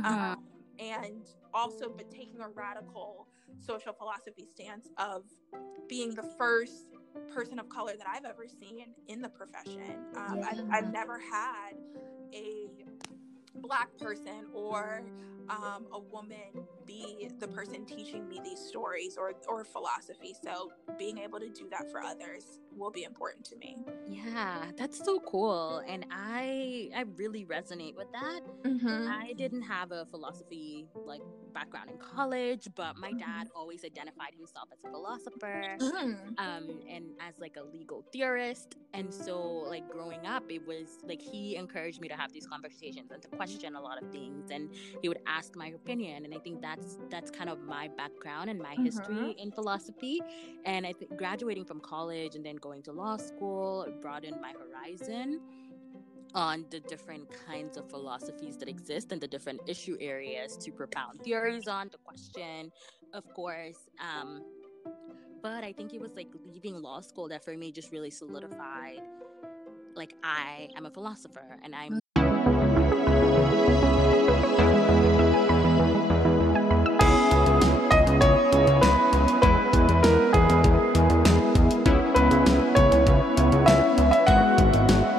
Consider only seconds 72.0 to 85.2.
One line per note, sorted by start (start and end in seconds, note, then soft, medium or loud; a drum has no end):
72.16 72.30 C#2 loud
72.16 72.29 E3 medium
72.16 74.54 B3 medium
72.16 74.54 C#4 medium
72.16 74.54 E4 medium
72.16 76.97 G#4 medium
72.16 74.56 C#5 medium
72.16 76.97 E5 medium
72.16 76.97 B5 medium
72.31 72.45 G#3 medium
72.46 72.60 C#2 medium
72.46 72.60 B3 medium
72.62 72.75 C#2 medium
72.76 72.90 C#2 loud
72.76 72.90 E4 medium
72.92 73.05 G#4 medium
73.07 73.21 C#2 loud
73.07 73.20 B4 medium
73.22 73.36 C#2 loud
73.37 73.51 C#2 loud
73.37 73.51 E3 medium
73.52 73.66 G#3 medium
73.68 73.81 C#2 medium
73.68 73.81 B3 medium
73.83 73.96 C#2 medium
73.83 73.96 C#4 medium
73.98 74.12 C#2 loud
74.13 74.27 G#4 medium
74.28 74.42 C#2 medium
74.28 74.42 B4 medium
74.43 74.57 C#5 medium
74.58 74.72 E2 loud
74.58 74.72 E3 medium
74.58 76.97 G#3 medium
74.58 76.97 B3 medium
74.58 76.97 E4 medium
74.58 76.98 B4 medium
74.74 74.87 G#3 medium
74.89 75.02 E2 loud
74.89 75.02 B3 medium
75.04 75.18 E2 medium
75.19 75.33 E2 loud
75.19 75.33 E5 medium
75.34 75.48 G#5 medium
75.49 75.63 E2 loud
75.49 75.63 B5 medium
75.64 75.78 E2 loud
75.80 75.93 E2 loud
75.80 75.93 E3 medium
75.95 76.08 G#3 medium
76.10 76.24 E2 loud
76.10 76.23 B3 medium
76.25 76.39 E2 loud
76.25 76.39 E4 medium
76.40 76.54 E2 loud
76.55 76.69 G#5 medium
76.71 76.84 E2 medium
76.71 76.84 B5 medium
76.86 76.99 E6 medium
76.99 77.15 C#2 loud
76.99 79.39 B3 medium
76.99 79.39 C#4 medium
76.99 79.39 E4 medium
76.99 77.94 G#4 medium
76.99 kick loud
76.99 closed hi-hat medium
76.99 crash medium
77.31 77.45 C#2 medium
77.31 closed hi-hat medium
77.46 77.60 C#2 medium
77.46 closed hi-hat medium
77.61 77.75 C#2 loud
77.61 snare loud
77.61 closed hi-hat medium
77.91 78.05 C#2 loud
77.91 77.98 D#5 loud
77.91 kick medium
77.91 closed hi-hat medium
78.07 78.21 C#2 loud
78.07 closed hi-hat medium
78.21 78.36 C#2 loud
78.21 78.84 C#5 loud
78.21 kick medium
78.21 closed hi-hat medium
78.52 78.66 C#2 medium
78.52 closed hi-hat medium
78.67 78.81 C#2 loud
78.67 closed hi-hat medium
78.81 78.96 C#2 loud
78.81 79.39 B4 medium
78.81 snare loud
78.81 closed hi-hat medium
79.13 79.27 C#2 medium
79.13 closed hi-hat medium
79.28 closed hi-hat medium
79.42 79.57 E2 loud
79.42 81.82 G#3 medium
79.42 81.82 B3 medium
79.42 81.82 E4 medium
79.42 79.99 B4 loud
79.42 kick loud
79.42 closed hi-hat medium
79.73 79.87 E2 loud
79.73 kick medium
79.73 closed hi-hat medium
79.89 80.02 E2 loud
79.89 closed hi-hat medium
80.03 80.18 E2 loud
80.03 80.31 A#4 medium
80.03 snare loud
80.03 closed hi-hat medium
80.33 80.48 E2 loud
80.33 80.90 G#4 medium
80.33 kick medium
80.33 closed hi-hat medium
80.49 80.63 E2 loud
80.49 closed hi-hat medium
80.64 80.78 E2 loud
80.64 kick medium
80.64 closed hi-hat medium
80.95 81.08 E2 loud
80.95 closed hi-hat medium
81.10 81.24 E2 medium
81.10 closed hi-hat soft
81.25 81.39 E2 loud
81.25 snare loud
81.25 closed hi-hat medium
81.55 81.69 E2 medium
81.55 kick medium
81.55 closed hi-hat medium
81.71 closed hi-hat medium
81.86 81.99 C#2 loud
81.86 84.24 B3 medium
81.86 84.24 C#4 medium
81.86 84.24 E4 medium
81.86 kick loud
81.86 closed hi-hat medium
82.15 82.30 C#2 loud
82.15 82.78 B4 medium
82.15 closed hi-hat medium
82.31 82.45 C#2 loud
82.31 closed hi-hat medium
82.46 82.60 C#2 loud
82.46 snare loud
82.46 closed hi-hat medium
82.75 82.90 C#2 medium
82.75 83.70 C#5 medium
82.75 kick medium
82.75 closed hi-hat medium
82.92 83.05 C#2 loud
82.92 closed hi-hat medium
83.07 83.20 C#2 loud
83.07 kick medium
83.07 closed hi-hat medium
83.37 83.51 C#2 loud
83.37 closed hi-hat medium
83.52 83.66 C#2 loud
83.52 closed hi-hat medium
83.66 83.81 C#2 loud
83.66 84.09 E5 medium
83.66 snare loud
83.66 closed hi-hat medium
83.98 84.11 C#2 medium
83.98 closed hi-hat medium
84.11 84.28 E5 medium
84.11 closed hi-hat medium
84.27 84.42 G#1 loud
84.27 85.19 G#3 medium
84.27 85.19 B3 medium
84.27 85.19 F#4 medium
84.27 85.14 F#5 loud
84.27 kick loud
84.27 closed hi-hat medium
84.58 84.72 G#1 loud
84.58 kick medium
84.58 closed hi-hat medium
84.74 84.87 G#1 loud
84.74 closed hi-hat medium
84.89 85.02 G#1 loud
84.89 snare loud
84.89 closed hi-hat medium